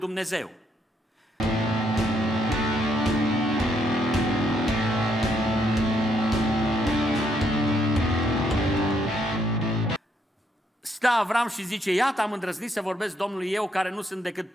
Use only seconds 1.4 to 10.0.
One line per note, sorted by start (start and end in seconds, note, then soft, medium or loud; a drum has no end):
1.40 1.82 E2 medium
1.40 2.49 A2 loud
1.40 2.51 E3 loud
1.40 2.51 A3 loud
1.40 kick loud
1.40 crash medium
1.96 2.36 F#2 medium
1.96 kick loud
1.96 snare loud
1.96 crash medium
2.49 2.91 D2 loud
2.49 3.58 D3 medium
2.49 3.59 A3 loud
2.49 kick loud
2.49 crash medium
2.54 3.60 D4 loud
3.05 3.26 A2 medium
3.05 kick loud
3.05 snare loud
3.05 crash medium
3.32 3.52 B2 medium
3.58 4.00 E1 medium
3.58 4.66 E2 medium
3.58 4.67 B2 medium
3.58 4.68 E3 loud
3.58 kick loud
3.58 crash medium
4.13 4.54 G#1 medium
4.13 kick loud
4.13 snare loud
4.13 crash medium
4.67 5.08 A1 loud
4.67 6.85 A2 medium
4.67 6.85 E3 loud
4.67 6.87 A3 loud
4.67 kick loud
4.67 crash medium
5.22 5.63 C#2 medium
5.22 kick loud
5.22 snare loud
5.22 crash medium
5.77 6.17 E2 loud
5.77 kick loud
5.77 crash medium
6.32 6.72 C#2 loud
6.32 kick loud
6.32 snare loud
6.32 crash medium
6.86 7.27 D2 loud
6.86 7.94 D3 loud
6.86 7.95 A3 loud
6.86 kick loud
6.86 snare medium
6.91 7.97 D4 loud
7.14 snare medium
7.41 7.62 A2 medium
7.41 kick loud
7.41 high tom medium
7.68 7.89 D2 medium
7.68 high tom medium
7.95 8.36 E1 loud
7.95 8.49 E2 loud
7.95 8.51 B2 loud
7.95 8.51 E3 medium
7.95 kick loud
7.95 mid tom medium
8.09 mid tom medium
8.23 mid tom loud
8.37 mid tom medium
8.50 8.90 G1 medium
8.50 9.05 G2 medium
8.50 9.06 D3 loud
8.50 kick loud
8.50 mid tom loud
8.56 9.07 G3 loud
8.63 floor tom medium
8.77 floor tom loud
8.91 floor tom medium
9.05 9.31 A1 medium
9.05 9.32 A2 loud
9.05 9.32 E3 loud
9.05 9.34 A3 loud
9.33 9.59 A1 medium
9.33 9.55 A2 medium
9.33 9.55 E3 medium
9.60 9.86 A1 medium
9.60 9.83 A2 medium
9.60 9.83 E3 medium
9.89 9.96 E2 medium
9.89 9.96 E3 medium
9.89 9.96 B3 loud
9.89 9.96 E4 medium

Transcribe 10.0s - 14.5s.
Stă Avram și zice, iată am îndrăznit să vorbesc Domnului eu care nu sunt decât